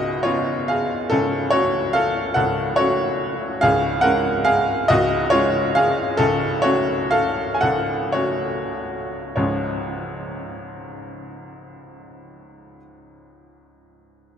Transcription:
upright piano
Already playing: C#1 C#2 F#4 D#5
0.23 B3 C#4 F4 C#5
0.68 G#4 F5
1.10 C#1 C#2 C#4 A4
1.50 A3 C#4 F#4 C#5
1.93 A4 F5
2.34 C#1 C#2 A4 F#5
2.76 A3 C#4 F#4 C#5
3.61 C#1 C#2 G#4 F5
4.01 G#3 C#4 A#4 F#5
4.45 G#4 F5
4.88 C#1 C#2 F#4 D#5
5.30 G#3 C#4 F4 C#5
5.75 G#4 F5
6.17 C#1 C#2 C#4 A4
6.62 A3 C#4 F#4 C#5
7.11 A4 F5
7.55 G#5
7.61 C#1 C#2 A4 F#5
8.12 A3 C#4 F#4 C#5
9.36 C#2 G#2 F3 G#3 C#4 F4 C#5

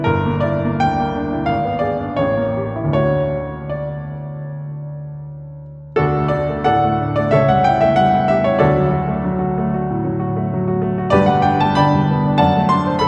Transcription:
grand piano
Already playing: G1 B3 E4 B4 D5 E5 G5
0.04 G1 A#4
0.26 A#3
0.40 E4 D5
0.65 A#3
0.80 D2 G5
1.00 A#3
1.16 D4
1.33 E4
1.46 G#1 F5
1.65 B3
1.79 G#4 D5
2.00 D4
2.17 A1 C#5
2.37 A#3
2.57 G4
2.76 E4
2.84 D2
2.93 A3 D4 F#4 C#5
3.70 D5
5.96 D2 D4 F#4 A4
6.16 A3
6.28 D4 D5
6.49 A3
6.64 A2 A4 D5 F#5
6.84 A3
7.01 D4
7.16 A3 D5
7.31 C#2 A4 C#5 E5
7.49 G3 F#5
7.64 E4 G5
7.81 A3 E5
7.96 G3 F#5
8.14 E4
8.28 G4 E5
8.44 E4 C#5
8.59 D2 F#4 A4 D5
8.77 F#3
8.91 F#4
9.08 A3
9.24 F#3
9.39 F#4
9.58 A3
9.74 F#4
9.90 A2
10.05 F#3
10.20 F#4
10.36 A3
10.53 F#3
10.68 F#4
10.82 A3
10.98 F#4
11.10 G1 G2 G4 B4 D5
11.26 G3 F#5
11.42 D4 G5
11.60 G3 A5
11.75 D3 D5 G5 B5
11.93 G3
12.11 B3
12.27 D4
12.38 F#2 D5 F#5 A5
12.56 A3
12.69 D4 C6
12.87 C5
12.99 A4 B5

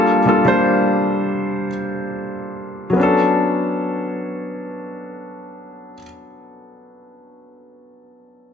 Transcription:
grand piano
Already playing: G3 A#3 D4 F4 A4
0.25 G3 A#3 D4 F4 A4
0.45 G3 A#3 D4 F4 C5
2.90 F#3 B3
2.96 C#4 D4
3.03 A4

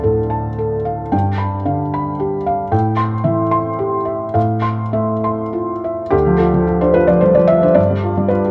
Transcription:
felt piano
Already playing: D2 F5 A5
0.03 A2 A4
0.30 A5
0.58 A4
0.85 F5
1.12 G2 G5
1.38 B5
1.65 D3 F5
1.94 B5
2.20 G4
2.47 F5
2.72 A2 G5
2.97 C6
3.24 E3 E5
3.51 C6
3.79 G4
4.05 E5
4.34 A2 F5
4.62 C6
4.93 A3 E5
5.24 C6
5.53 F4
5.84 E5
6.10 D2 G4
6.27 F3
6.38 F4 A4
6.54 F3
6.67 F4
6.81 D4 C5
6.94 F4 B4
7.08 F3 D5
7.21 G3 C5
7.35 F3 D5
7.47 F4 E5
7.63 D4 C5
7.74 G2 D5
7.90 G3
8.03 F4
8.17 G3
8.28 F4 B4
8.45 G4

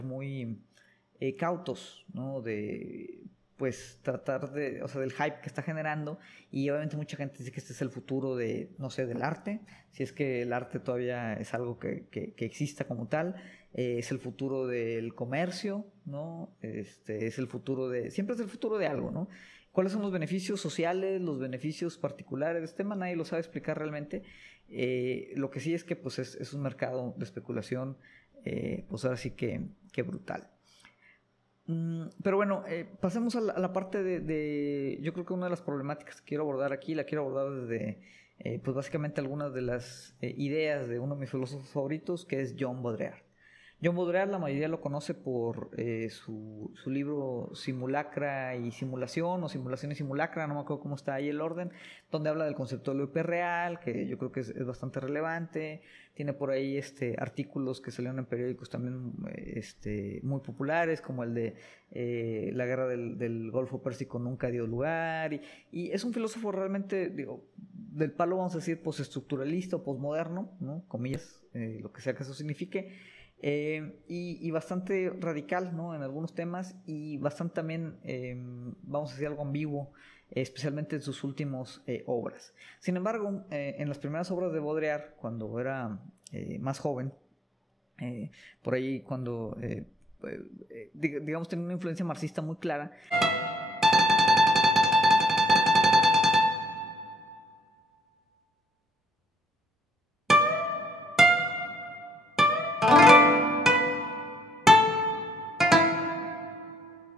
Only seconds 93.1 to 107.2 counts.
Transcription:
koto
Already playing: D5 F5 A5
93.22 E5
93.83 A5
93.93 A5
93.99 A5
94.10 A5
94.18 A5
94.28 A5
94.37 A5
94.47 A5
94.55 A5
94.64 A5
94.76 A5
94.83 A5
94.92 A5
95.03 A5
95.10 A5
95.20 A5
95.29 A5
95.37 A5
95.50 A5
95.55 A5
95.66 A5
95.75 A5
95.84 A5
95.93 A5
96.03 A5
96.14 A5
96.24 A5
96.34 A5
100.30 D5
100.55 E5
101.19 F5
102.39 D5
102.60 E5
102.82 A3
102.88 B3 D4
102.96 E4 F4
103.02 A4
103.07 B4 D5
103.66 B4
104.67 A4
105.60 F4
105.72 E4

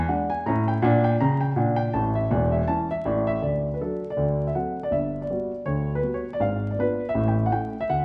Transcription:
grand piano
0.08 G#3 D4 F#5
0.30 G#5
0.46 A2 C#4 A#5
0.68 G5
0.82 A#2 D4 F#5
1.04 G5
1.20 C#3 A#5
1.41 G5
1.56 A#2 D4 F#5
1.76 G5
1.93 A1 A2 A5
2.15 E5
2.31 E1 E2 D5
2.52 E5
2.67 E3 C#4 A5
2.91 E5
3.05 A1 A2 D5
3.27 E5
3.42 D2 D3 D5
3.74 B4
3.81 F#3 D4 A4
4.10 D5
4.17 D2 D3
4.47 E5
4.55 F#3 C4 A4 F#5
4.83 D5
4.91 G1 G2 E5
5.22 D5
5.30 G3 B3 F#4
5.65 D2 D3 C#5
5.95 B4
6.02 G3 B3 F#4
6.14 C#5
6.33 D5
6.40 G#1 G#2 F5
6.71 D5
6.79 B3 D4 F4 B4
7.09 E5
7.14 A1 A2
7.28 G5
7.46 F#5
7.51 A3 C#4 E4 G5
7.80 E5
7.89 D2 D3 F#5

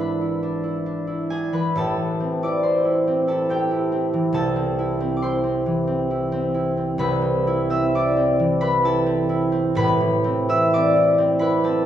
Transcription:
harp
Already playing: G#1 G#2 E3 E4 G#4 D5 G#5
0.00 D4 B4 B5
0.21 E4
0.43 D4
0.64 E4
0.86 D4
1.07 E4
1.30 D4 G#4 G#5
1.52 E3 B4 B5
1.75 A1 A2 A4 A5
1.97 E3
2.20 C4
2.43 E4 D5 D6
2.63 C4 C5 C6
2.84 E4
3.07 C4
3.27 E4 A4 A5
3.49 C4 G4 G5
3.71 E4
3.92 C4
4.13 E3
4.33 C2 C3 A4 A5
4.56 C4
4.79 E4
5.00 C4
5.17 D6
5.22 E4 C5 C6
5.44 C4
5.66 E3
5.87 C4
6.11 E4
6.32 C4
6.54 E4
6.77 C4
6.98 C2 C3 B4 B5
7.22 C4
7.47 E4
7.70 C4 E5 E6
7.95 E4 D5 D6
8.17 C4
8.39 E3
8.61 C4 B4 B5
8.84 E4 A4 A5
9.06 C4
9.29 E4
9.52 C4
9.75 A1 A2 B4 B5
10.01 E3
10.24 C4
10.49 E4 E5 E6
10.73 C4 D5 D6
10.96 E4
11.18 C4
11.39 E4 B4 B5
11.64 C4 A4 A5

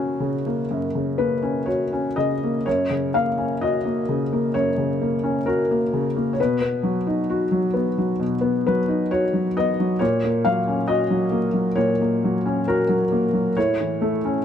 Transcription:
felt piano
Already playing: F#2 C#3 A#3 C#4 F#4 G#4
0.20 C#3
0.46 A#3
0.71 F#2
0.95 C#3
1.18 A#3 B4
1.43 C#4
1.66 F#4 C#5
1.93 C#4
2.16 C#3 D#5
2.43 A#3
2.66 F#2 C#5
2.90 C#3
3.14 A#3 F5
3.38 C#4
3.61 F#4 D#5
3.85 A#3
4.09 C#3
4.33 A#3
4.54 F#2 C#5
4.78 C#3
5.02 A#3
5.23 C#4
5.46 F#4 A#4
5.71 A#3
5.93 C#3
6.16 A#3
6.33 C#5
6.40 B2 B4
6.61 B3
6.83 F#3
7.07 D#4
7.30 F#4
7.52 F#3
7.74 B3
7.98 F#3
8.20 B2
8.41 B3
8.66 F#3 B4
8.88 D#4
9.11 F#4 C#5
9.33 F#3
9.57 B3 D#5
9.80 F#3
9.99 A#2 C#5
10.24 A#3
10.45 F#3 F5
10.68 C#4
10.88 F#4 D#5
11.10 F#3
11.31 A#3
11.53 F#3
11.76 A#2 C#5
12.01 A#3
12.24 F#3
12.46 C#4
12.68 F#4 A#4
12.89 F#3
13.12 A#3
13.33 F#3
13.57 A2 C#5
13.80 E3
14.01 A3
14.25 C#4

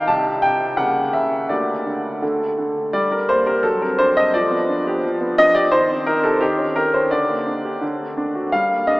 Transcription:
grand piano
0.07 C2 C3 D#4 G4 A5
0.42 C3 G5
0.77 C#3 A#3 G4 F#5
1.13 C#3 E5
1.49 D2 D3 A#3 G4 D5
1.86 D3
2.22 D3 A3 A4
2.58 D3
2.93 G3 D5
3.11 G3 A#4
3.29 A#3 C5
3.46 G4 A#4
3.63 F#3 A4
3.82 C4 A#4
3.99 D4 C5
4.17 A4 D#5
4.34 F3 D5
4.51 B3
4.69 D4
4.87 G4
5.04 F3
5.21 B3
5.38 D4 D#5
5.55 G4 D5
5.72 D#3 C5
5.89 C4
6.06 D#4 A#4
6.24 G4 A4
6.41 D#3 G4
6.58 C#4
6.76 D#4 A#4
6.94 C#4 C5
7.11 D3 D5
7.28 A#3
7.46 D4
7.65 G4
7.82 D3
8.00 A3
8.17 D4
8.35 F#4
8.52 G3 F5
8.69 A#3
8.87 D4 D#5

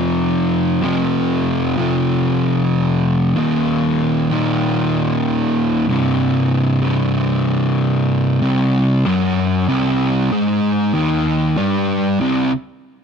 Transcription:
distorted electric guitar
Already playing: F2 C3 F3
0.82 F2 C3 F3
1.77 F2 C3 F3
3.35 D#2 A#2 D#3
4.30 D#2 A#2 D#3
5.88 C2 G2 C3
6.82 C2 G2 C3
8.42 C2 C3
9.05 F#2 F#3
9.68 C2 C3
10.32 G#2 G#3
10.94 D#2 D#3
11.57 G2 G3
12.20 C2 C3

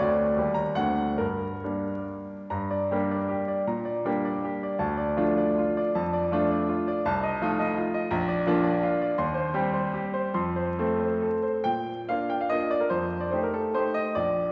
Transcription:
grand piano
0.00 D2 A3 C4 F#4 D5
0.37 D#2 G3 A#3 G4
0.54 A#5
0.75 D2 A3 C4 D4 F#5
1.18 G2 A#4
1.64 G3 A#3 D4
2.50 G2 A#5
2.71 D5
2.91 G3 A#3 D4 G4
3.11 D5
3.28 G4
3.48 D5
3.67 A#2 A#5
3.85 D5
4.05 G3 A#3 D4 G4
4.25 D5
4.44 G4
4.63 D5
4.79 D2 A5
4.98 D5
5.17 F3 A3 D4 F4
5.37 D5
5.58 F4
5.77 D5
5.95 F2 A5
6.13 D5
6.31 F3 A3 D4 F4
6.51 D5
6.69 F4
6.88 D5
7.05 C2 A5
7.23 D#5
7.42 F3 A3 D#4 F4
7.59 D#5
7.77 F4
7.94 D#5
8.11 A#1 A#5
8.28 D5
8.47 F3 A#3 D4 F4
8.64 D5
8.83 F4
9.01 D5
9.18 D#2 C6
9.34 C5
9.54 G3 C4 G4
9.74 C5
9.94 G4
10.14 C5
10.34 F2 C6
10.56 C5
10.79 A3 C4 A4
11.00 C5
11.22 A4
11.43 C5
11.64 A#2 G5
12.09 A#3 D4 F4 F5
12.30 G5
12.41 F5
12.49 A#3 D4 F4 D#5
12.71 D5
12.80 A#4
12.90 F2 C5
13.20 D5
13.31 A3 D#4 G4 C5
13.43 A#4
13.54 A4
13.74 A3 D#4 G4 C5
13.94 D#5
14.15 A#1 D5

